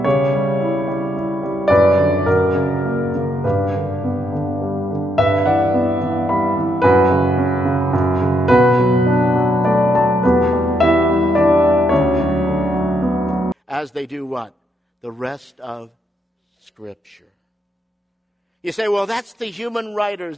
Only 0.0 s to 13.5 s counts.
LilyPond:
<<
  \new Staff \with { instrumentName = "Grand piano" } { \time 3/4 \key b \minor \tempo 4 = 108 <g' cis''>2. | <b' d''>4 <fis' ais'>4. r8 | <g' b'>2. | <b' e''>8 <d'' fis''>4 r8 b''4 |
<fis' b'>2. | <fis' b'>2 d''8 a''8 | <b fis' g' b'>4 <e' g' e''>4 <d' g' d''>4 | <cis' fis' cis''>2~ <cis' fis' cis''>8 r8 | }
  \new Staff \with { instrumentName = "Grand piano" } { \clef bass \time 3/4 \key b \minor cis8 g8 e'8 g8 e'8 g8 | fis,8 d8 fis,8 cis8 ais8 cis8 | g,8 d8 b8 d8 g8 d8 | g,8 e8 b8 e8 g8 e8 |
fis,8 cis8 cis'8 cis8 fis,8 cis8 | b,8 fis8 d'8 fis8 a8 fis8 | e,8 g8 e8 g8 e8 g8 | d,8 fis8 d8 fis8 b8 fis8 | }
>>